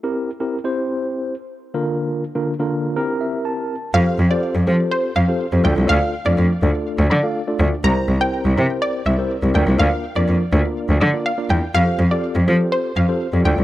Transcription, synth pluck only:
\new Staff \with { instrumentName = "Synth pluck" } { \time 4/4 \key f \major \tempo 4 = 123 r1 | r1 | f''8 r16 d''8. r8 c''8 f''16 r8. g''16 r16 | f''8 r16 d''8. r4 d''8 r4 |
bes''8 r16 g''8. r8 d''8 e''16 r8. g''16 r16 | f''8 r16 d''8. r4 d''8 f''16 r16 g''16 r16 | f''8 r16 d''8. r8 c''8 f''16 r8. g''16 r16 | }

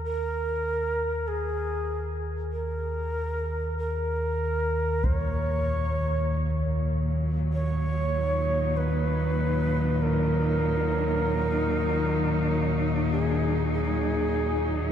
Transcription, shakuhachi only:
\new Staff \with { instrumentName = "Shakuhachi" } { \time 4/4 \key ees \minor \tempo 4 = 48 bes'4 aes'4 bes'4 bes'4 | des''4. r8 des''4 ces''4 | bes'2~ bes'8 aes'8 aes'4 | }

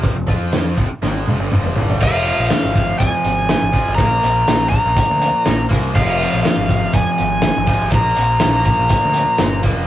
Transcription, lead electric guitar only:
\new Staff \with { instrumentName = "Lead electric guitar" } { \time 4/4 \key f \dorian \tempo 4 = 122 r1 | f''2 aes''2 | bes''4. bes''2 r8 | f''2 aes''2 |
bes''4. bes''2 r8 | }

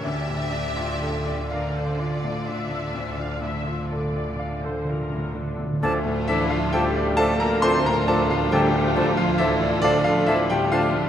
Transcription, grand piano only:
\new Staff \with { instrumentName = "Grand piano" } { \time 12/8 \key d \minor \tempo 4. = 44 << { r1. | r8 <e' e''>16 <f' f''>16 <g' g''>8 <a' a''>16 <bes' bes''>16 <c'' c'''>16 <bes' bes''>16 <a' a''>16 <f' f''>16 <g' g''>8. <f' f''>16 <e' e''>8 <d' d''>16 <f' f''>16 <e' e''>16 <g' g''>16 <f' f''>8 | } \\ { d,16 a,16 d'16 f'16 a'16 d''16 f''16 a'16 f'16 a,16 d'16 a,16 d,16 d'16 a,16 f'16 a'16 d''16 f''16 a'16 f'16 a,16 d'16 a,16 | d,16 a,16 d'8 a'16 d''16 f''16 a'16 f'16 a,16 d'16 a,16 d,16 d'16 a,8 a'16 d''16 f''16 a'16 f'16 a,16 d'16 a,16 | } >> }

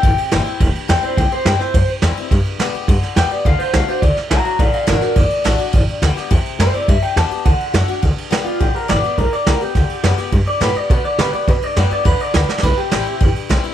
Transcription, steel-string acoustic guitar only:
\new Staff \with { instrumentName = "Steel-string acoustic guitar" } { \time 4/4 \key g \major \tempo 4 = 210 << { r4 <e g c' e'>8 <c' e'>8 r4 <e g c' e'>8 <c' e'>8 | r4 <e g c' e'>8 <c' e'>8 r4 <e g c' e'>8 <c' e'>8 | r4 <d g b g'>8 <b g'>8 r4 <d g b g'>8 <b g'>8 | r4 <d a d' fis'>8 <d' fis'>8 r4 <d a d' fis'>8 <d' fis'>8 |
r4 <d a d' fis'>8 <d' fis'>8 r4 <d a d' fis'>8 <d' fis'>8 | r4 <d g b g'>8 <b g'>8 r4 <e g c' e'>8 <c' e'>8 | r4 <d g b g'>8 <b g'>8 r4 <d a d' fis'>8 <d' fis'>8 | r4 <d g b g'>8 <b g'>8 r4 <d g b g'>8 <b g'>8 |
r4 <d g b g'>8 <b g'>8 r4 <d g b g'>8 <b g'>8 | r4 <d g b g'>8 g'8 r4 <d g b g'>8 <b g'>8 | r4 <d g b g'>8 <b g'>8 r4 <d g b g'>8 <b g'>8 | r4 <e g c' e'>8 <c' e'>8 r4 <e g c' e'>8 <c' e'>8 | } \\ { c2 g,2 | c2 g,2 | g,2 d2 | d2 a,2 |
d2 a,2 | g,2 c2 | g,2 d2 | g,2 d2 |
g,2 d2 | g,2 d2 | g,2 d2 | c2 g,2 | } >> }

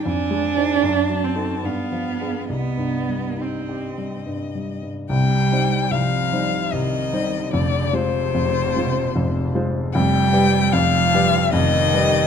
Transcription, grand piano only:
\new Staff \with { instrumentName = "Grand piano" } { \clef bass \time 3/4 \key c \minor \tempo 4 = 74 \tuplet 3/2 { f,8 aes8 <ees' c''>8 fis,8 fis8 <dis' a'>8 g,8 f8 <d' aes'>8 } | \tuplet 3/2 { c,8 g,8 g8 ees'8 g'8 g8 g,8 g8 g,8 } | <c, c>8 <g ees' c''>8 <c, c>8 <g ees' c''>8 <c, c>8 <g ees' c''>8 | <f,, f,>8 <aes f' c''>8 <f,, f,>8 <aes f' c''>8 <f,, f,>8 <aes f' c''>8 |
<f,, f,>8 <g g' b'>8 <f,, f,>8 <g g' b'>8 <f,, f,>8 <g g' b'>8 | }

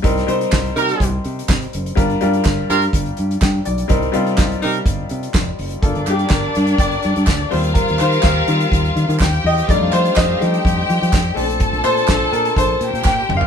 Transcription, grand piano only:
\new Staff \with { instrumentName = "Grand piano" } { \time 4/4 \key g \minor \tempo 4 = 124 << { r1 | r2. g''8 d''8~ | d''8 r2. r8 | r8 g'8 bes'4 d''8 r4 c''8 |
bes'8 c''8 f''4 r4. ees''8 | d''8 c''8 ees''4 r2 | r8 c''4 bes'8 c''8 r8 \tuplet 3/2 { g''4 f''8 } | } \\ { <g c' ees' bes'>8 <g c' ees' c''>4. r2 | <g d' f' bes'>8 <g d' f' bes'>4. r2 | <g c' ees' bes'>8 <g c' ees' f'>4. r2 | <bes f' a'>4. r2 <g c' f'>8~ |
<g c' f'>4 r8 <g c' f'>8 r2 | <g a d' ees'>8 r4 <g a d' ees'>8 r4. <a c' d'>8~ | <a c' d'>2.~ <a c' d'>8 r8 | } >> }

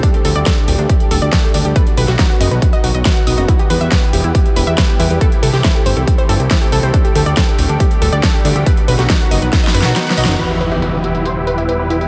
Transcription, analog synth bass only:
\new Staff \with { instrumentName = "Analog synth bass" } { \clef bass \time 4/4 \key e \minor \tempo 4 = 139 r8 d,16 d,16 r8 d,,16 d,16 r8 d,,16 d,16 r8 d,16 d,16 | r8 b,,16 b,,16 r8 fis,,16 b,,16 r8 b,,16 b,,16 r8 b,,16 fis,,16 | r8 e,16 e,16 r8 e,,16 e,16 r8 e,,16 e,16 r8 e,16 e,16 | r8 c,16 c,16 r8 g,,16 c,16 r8 g,,16 c,16 r8 c,16 c,16 |
r8 d,16 d,16 r8 d,,16 d,16 r8 d,,16 d,16 r8 d,16 d,16 | r8 b,,16 b,,16 r8 fis,,16 b,,16 r8 fis,,16 b,,16 r8 b,,16 fis,,16 | e,1 | }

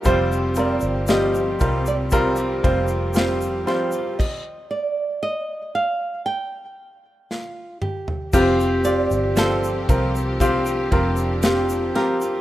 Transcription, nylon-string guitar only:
\new Staff \with { instrumentName = "Nylon-string guitar" } { \time 4/4 \key f \mixolydian \tempo 4 = 58 c''8 d''8 ees''8. d''16 c''4. c''8 | ees''8 d''8 ees''8 f''8 g''4 f'8 g'8 | c''8 d''8 c''4 c''4 g'8 bes'8 | }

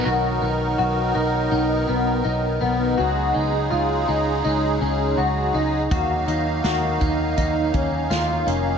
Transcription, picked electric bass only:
\new Staff \with { instrumentName = "Picked electric bass" } { \clef bass \time 4/4 \key b \lydian \tempo 4 = 82 b,,8 b,,8 b,,8 b,,8 b,,8 b,,8 b,,8 b,,8 | cis,8 cis,8 cis,8 cis,8 cis,8 cis,8 cis,8 cis,8 | dis,8 dis,8 dis,8 dis,8 dis,8 dis,8 dis,8 eis,,8 | }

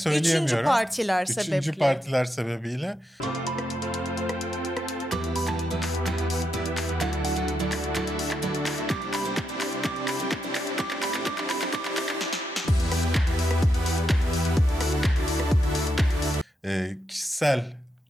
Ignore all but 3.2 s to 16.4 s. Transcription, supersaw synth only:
\new Staff \with { instrumentName = "Supersaw synth" } { \time 4/4 \key e \minor \tempo 4 = 127 <c' f' a' c'' f''>8 <c' f' a' c'' a''>8 r16 <c' f' a' c'' f''>4 <c' f' a' c'' g''>16 <c' f' a' c'' g''>8. <c' f' a' c'' a''>16 <c' f' a' c'' a''>16 r16 | <b e' g' b' e''>8 <b e' g' b' g''>8 r16 <b e' g' b' e''>4 <b e' g' b' fis''>8 r16 <b e' g' b' e''>8. <b e' g' b' fis''>16 | <d' e' fis' a' d''>8 <d' e' fis' a' fis''>8 r16 <d' e' fis' a' d''>4 <d' e' fis' a' e''>8 r16 <d' e' fis' a' d''>8. <d' e' fis' a' e''>16 | r8 <d' e' g' c'' g''>8 r16 <d' e' g' c'' d''>8. g'8 <d' e' g' c'' g''>8 r16 <d' e' g' c'' d''>8. |
<e' g'>8 <d' e' g' c'' g''>8 <d' e' g' c'' d''>8 <d' e' g' c'' g''>8 <d' e' g' c''>8 <d' e' g' c'' d''>8 r4 | <b e' g' b' e''>8 <b e' g' b' g''>8 r16 <b e' g' b' e''>4 <b e' g' b' fis''>8 r16 <b e' g' b' e''>8. <b e' g' b' fis''>16 | <d' e' fis' a' d''>8 <d' e' fis' a' fis''>8 r16 <d' e' fis' a' d''>4 <d' e' fis' a' e''>8 r16 <d' e' d''>8. <d' e' fis' a' e''>16 | }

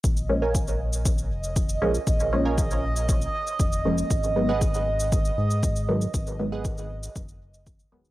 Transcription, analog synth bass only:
\new Staff \with { instrumentName = "Analog synth bass" } { \clef bass \time 4/4 \key bes \phrygian \tempo 4 = 118 bes,,2~ bes,,8 f,,4 bes,,8 | bes,,2~ bes,,8 r8 f,,4 | aes,,2~ aes,,8 aes,4. | aes,,2 ges,,4. ees,,8 | }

